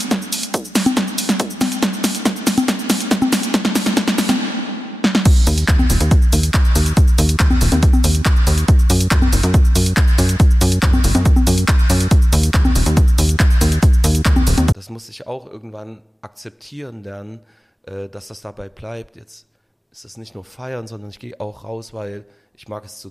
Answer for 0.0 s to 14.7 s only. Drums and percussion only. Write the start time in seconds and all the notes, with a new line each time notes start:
0.00 closed hi-hat, shaker
0.11 kick, snare, closed hi-hat, shaker
0.22 shaker
0.33 open hi-hat, shaker
0.43 closed hi-hat, shaker
0.54 kick, closed hi-hat, shaker
0.65 shaker
0.75 snare, open hi-hat, shaker
0.86 closed hi-hat, high conga, shaker
0.97 kick, snare, closed hi-hat, shaker
1.08 shaker
1.18 open hi-hat, shaker
1.29 snare, closed hi-hat, shaker
1.40 kick, closed hi-hat, shaker
1.50 shaker
1.61 snare, open hi-hat, high conga, shaker
1.72 closed hi-hat, shaker
1.83 kick, snare, closed hi-hat, shaker
1.93 shaker
2.04 snare, open hi-hat, shaker
2.15 closed hi-hat, shaker
2.25 kick, snare, closed hi-hat, shaker
2.36 shaker
2.47 snare, open hi-hat, shaker
2.58 closed hi-hat, high conga, shaker
2.68 kick, snare, closed hi-hat, shaker
2.79 shaker
2.90 snare, open hi-hat, shaker
3.00 closed hi-hat, shaker
3.11 kick, snare, closed hi-hat, shaker
3.22 high conga, shaker
3.33 snare, open hi-hat, shaker
3.43 closed hi-hat, shaker
3.54 kick, snare, closed hi-hat, shaker
3.65 snare, shaker
3.75 snare, open hi-hat, shaker
3.86 snare, closed hi-hat, shaker
3.97 kick, snare, closed hi-hat, shaker
4.08 snare, shaker
4.18 snare, open hi-hat, shaker
4.29 snare, closed hi-hat, high conga, shaker
5.04 snare
5.15 snare
5.25 kick, closed hi-hat, crash, shaker
5.36 shaker
5.47 open hi-hat, shaker
5.58 closed hi-hat, shaker
5.68 kick, clap, closed hi-hat, shaker
5.79 high conga, shaker
5.90 open hi-hat, shaker
6.01 closed hi-hat, shaker
6.11 kick, closed hi-hat, shaker
6.22 shaker
6.33 open hi-hat, shaker
6.43 closed hi-hat, shaker
6.54 kick, clap, closed hi-hat, shaker
6.65 shaker
6.75 open hi-hat, shaker
6.86 closed hi-hat, shaker
6.97 kick, closed hi-hat, shaker
7.08 shaker
7.18 open hi-hat, shaker
7.29 closed hi-hat, shaker
7.40 kick, clap, closed hi-hat, shaker
7.50 high conga, shaker
7.61 open hi-hat, shaker
7.72 closed hi-hat, high conga, shaker
7.83 kick, closed hi-hat, shaker
7.93 high conga, shaker
8.04 open hi-hat, shaker
8.15 closed hi-hat, shaker
8.25 kick, clap, closed hi-hat, shaker
8.36 shaker
8.47 open hi-hat, shaker
8.58 closed hi-hat, shaker
8.68 kick, closed hi-hat, shaker
8.79 shaker
8.90 open hi-hat, shaker
9.00 closed hi-hat, shaker
9.11 kick, clap, closed hi-hat, shaker
9.22 high conga, shaker
9.33 open hi-hat, shaker
9.43 closed hi-hat, shaker
9.54 kick, closed hi-hat, shaker
9.65 shaker
9.75 open hi-hat, shaker
9.86 closed hi-hat, shaker
9.97 kick, clap, closed hi-hat, shaker
10.08 shaker
10.18 open hi-hat, shaker
10.29 closed hi-hat, shaker
10.40 kick, closed hi-hat, shaker
10.51 shaker
10.61 open hi-hat, shaker
10.72 closed hi-hat, shaker
10.83 kick, clap, closed hi-hat, shaker
10.93 high conga, shaker
11.04 open hi-hat, shaker
11.15 closed hi-hat, high conga, shaker
11.25 kick, closed hi-hat, shaker
11.36 high conga, shaker
11.47 open hi-hat, shaker
11.58 closed hi-hat, shaker
11.68 kick, clap, closed hi-hat, shaker
11.79 shaker
11.90 open hi-hat, shaker
12.00 closed hi-hat, shaker
12.11 kick, closed hi-hat, shaker
12.22 shaker
12.33 open hi-hat, shaker
12.43 closed hi-hat, shaker
12.54 kick, clap, closed hi-hat, shaker
12.65 high conga, shaker
12.76 open hi-hat, shaker
12.86 closed hi-hat, shaker
12.97 kick, closed hi-hat, shaker
13.08 shaker
13.18 open hi-hat, shaker
13.29 closed hi-hat, shaker
13.40 kick, clap, closed hi-hat, shaker
13.51 shaker
13.61 open hi-hat, shaker
13.72 closed hi-hat, shaker
13.83 kick, closed hi-hat, shaker
13.93 shaker
14.04 open hi-hat, shaker
14.15 closed hi-hat, shaker
14.25 kick, clap, closed hi-hat, shaker
14.36 high conga, shaker
14.47 open hi-hat, shaker
14.58 closed hi-hat, high conga, shaker
14.68 kick, closed hi-hat, shaker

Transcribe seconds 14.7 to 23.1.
das muss ich auch irgendwann akzeptieren lernen, äh, dass das dabei bleibt. Jetzt ist es nicht nur feiern, sondern ich gehe auch raus, weil ich mag es zu